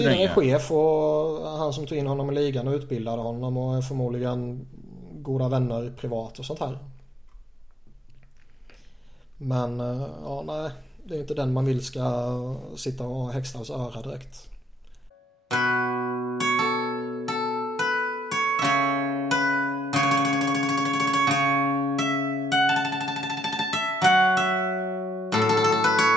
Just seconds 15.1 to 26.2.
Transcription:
15.10 15.75 C#5 medium
15.10 15.23 E5 medium
15.10 15.28 F#5 medium
15.51 17.61 B2 medium
15.51 17.58 B4 medium
16.40 18.31 C#5 medium
16.59 17.28 A4 medium
17.28 19.48 A4 medium
17.79 19.31 B4 medium
18.31 18.64 C#5 medium
18.59 19.92 C#3 medium
18.59 20.31 E5 medium
18.64 19.96 C#5 medium
19.31 21.36 B4 medium
19.93 21.26 C#3 medium
19.93 20.02 C#5 medium
20.03 20.11 C#5 medium
20.11 20.17 C#5 medium
20.17 20.24 C#5 medium
20.25 20.32 C#5 medium
20.33 20.41 C#5 medium
20.41 20.47 C#5 medium
20.47 20.54 C#5 medium
20.54 20.62 C#5 medium
20.63 20.68 C#5 medium
20.69 20.77 C#5 medium
20.77 20.85 C#5 medium
20.85 20.93 C#5 medium
20.93 20.99 C#5 medium
21.00 21.07 C#5 medium
21.07 21.13 C#5 medium
21.13 21.30 C#5 medium
21.27 23.36 C#3 medium
21.27 23.21 C#5 medium
21.98 23.71 E5 medium
22.52 24.04 F#5 medium
22.69 22.76 A5 medium
22.76 22.84 A5 medium
22.85 22.92 A5 medium
22.92 23.00 A5 medium
23.00 23.07 A5 medium
23.08 23.16 A5 medium
23.16 23.22 A5 medium
23.23 23.29 A5 medium
23.30 23.37 A5 medium
23.37 23.44 A5 medium
23.44 23.52 A5 medium
23.52 23.58 A5 medium
23.59 25.04 A5 medium
23.73 24.37 E5 medium
24.02 25.99 F#3 medium
24.02 25.65 F#5 loud
24.37 26.09 E5 medium
25.32 26.17 A2 medium
25.32 25.41 A4 medium
25.42 25.49 A4 medium
25.49 25.57 A4 medium
25.57 25.64 A4 medium
25.64 25.72 A4 medium
25.72 26.17 A4 medium
25.84 26.17 B4 loud
25.98 26.17 C#5 loud

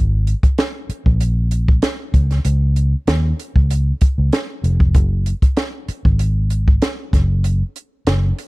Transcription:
0.00 0.33 G#1 medium
0.27 closed hi-hat medium
0.43 muted fingered electric bass stroke soft
0.43 kick medium
0.43 closed hi-hat soft
0.58 snare medium
0.58 closed hi-hat medium
0.89 muted fingered electric bass stroke soft
0.89 closed hi-hat medium
1.06 1.79 A#1 medium
1.06 kick medium
1.21 closed hi-hat medium
1.51 closed hi-hat medium
1.68 kick medium
1.82 snare medium
1.82 closed hi-hat medium
2.14 2.38 C#2 medium
2.14 kick medium
2.14 closed hi-hat medium
2.31 snare soft
2.31 closed hi-hat soft
2.45 2.93 C#2 medium
2.45 closed hi-hat medium
2.76 closed hi-hat medium
3.07 3.32 D#2 medium
3.07 snare medium
3.07 closed hi-hat medium
3.39 closed hi-hat medium
3.56 3.91 C#2 medium
3.56 kick medium
3.70 closed hi-hat medium
4.01 muted fingered electric bass stroke soft
4.01 kick medium
4.01 closed hi-hat medium
4.18 4.29 C#2 medium
4.33 snare medium
4.33 closed hi-hat medium
4.64 4.95 F1 medium
4.64 closed hi-hat medium
4.80 kick medium
4.95 5.32 F#1 medium
4.95 kick loud
4.95 closed hi-hat medium
5.26 closed hi-hat medium
5.42 muted fingered electric bass stroke soft
5.42 kick medium
5.42 closed hi-hat soft
5.57 snare medium
5.57 closed hi-hat medium
5.89 muted fingered electric bass stroke soft
5.89 closed hi-hat medium
6.05 6.78 G#1 medium
6.05 kick medium
6.19 closed hi-hat medium
6.50 closed hi-hat medium
6.68 kick medium
6.82 snare loud
6.82 closed hi-hat medium
7.13 7.61 F#1 medium
7.13 kick medium
7.13 snare soft
7.13 closed hi-hat medium
7.44 closed hi-hat medium
7.76 closed hi-hat medium
8.07 8.31 F#1 medium
8.07 snare loud
8.07 closed hi-hat medium
8.39 closed hi-hat medium

